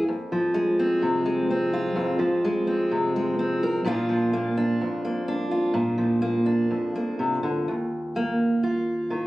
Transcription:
0.08 F2
0.32 F3
0.54 G#3
0.79 C4
1.02 C3
1.26 G#3
1.51 C4
1.73 F4
1.96 F2
2.19 F3
2.45 G#3
2.67 C4
2.91 C3
3.16 G#3
3.39 C4
3.63 A#4
3.85 A#2 F3 A#3 D4 F4
4.09 F3
4.33 A#3
4.57 D4
4.81 F2
5.05 A#3
5.28 D4
5.51 F4
5.74 A#2
5.98 F3
6.22 A#3
6.46 D4
6.71 F2
6.95 A#3
7.19 C3
7.43 D3
7.68 D#2
8.16 A#3
8.63 F4
9.10 D#3

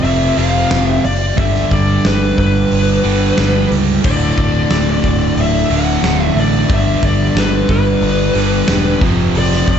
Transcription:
Already playing: F2 C3 F3 C4 G4
0.03 F1 F2 C3 F3 E5, open hi-hat
0.36 F1 F2 C3 F3 F5, open hi-hat
0.71 F1, snare, open hi-hat
0.86 E5
1.04 F#1 D5, open hi-hat
1.36 G1 G2 D3 G3 D4 A4 E5, kick, open hi-hat
1.55 snare
1.71 G1 D5, kick, open hi-hat
2.05 G1 B4, snare, open hi-hat
2.38 G1 B4, kick, open hi-hat
2.72 G1, open hi-hat
3.03 G1 G2 D3 G3, open hi-hat
3.37 G1 G2 D3 G3, snare, open hi-hat
3.71 C#2, open hi-hat
4.03 D1 D2 A2 D3 D4 D5 E5, kick, crash
4.38 D1 D5, kick, open hi-hat
4.71 D1, snare, open hi-hat
5.04 D1, kick, open hi-hat
5.37 D1, open hi-hat
5.41 E5
5.70 D1 D2 A2 D3 F#5, open hi-hat
6.02 D1 D2 A2 D3, snare, open hi-hat
6.24 E5
6.36 A1 D5, open hi-hat
6.67 G1 G2 D3 G3 A4, kick, open hi-hat
6.74 E5
7.03 G1 D5, kick, open hi-hat
7.35 G1 B4, snare, open hi-hat
7.69 G1 B4, kick, open hi-hat
8.02 G1, open hi-hat
8.34 G1 D3 G3, open hi-hat
8.39 G2
8.68 E1 G2 D3 G3, snare, open hi-hat
8.99 F1 F2 C3 F3 C4 G4, kick, open hi-hat
9.35 F1 D5, open hi-hat
9.52 snare
9.68 F1 D5, kick, open hi-hat

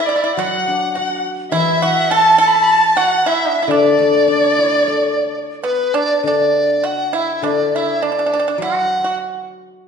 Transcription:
Already playing: D3
0.00 E4
0.06 E4 D5
0.16 E4
0.24 E4
0.36 F#3 F#4 F#5
0.68 D4
0.95 F#4 F#5
1.51 E3 E4 E5
1.82 F#4 F#5
2.10 A4 A5
2.38 A4 A5
2.47 B5
2.56 A5
2.63 B5
2.71 A5
2.97 F#4 F#5
3.26 E4 E5
3.48 D4
3.62 E4
3.67 D3 D4 D5
3.99 A3
4.28 D4
4.58 E4
4.88 A4
5.63 B3 B4
5.94 D4 D5
6.23 D3 D5
6.27 D4
6.84 F#4 F#5
7.13 E4 E5
7.42 D3 D4
7.46 D5
7.75 E4 E5
8.02 D4 D5
8.12 D4
8.19 D4
8.26 D4
8.33 D4
8.39 D4
8.48 D4
8.58 F#3 F#5
8.62 F#4
9.04 F#4

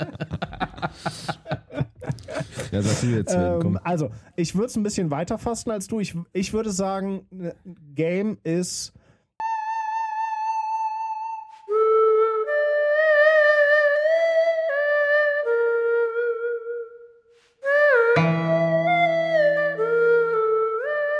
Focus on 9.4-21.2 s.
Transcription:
Already playing: A5
11.69 A4
12.46 D5
12.98 D#5
13.12 D5
13.28 D#5
13.42 D5
13.96 E5
14.69 D5
15.45 A#4
17.64 D5
17.98 A#4
18.16 E3 E5 F5
18.87 F5
19.06 E5
19.41 D5
19.57 D5
19.77 A#4
20.33 A4
20.85 D5

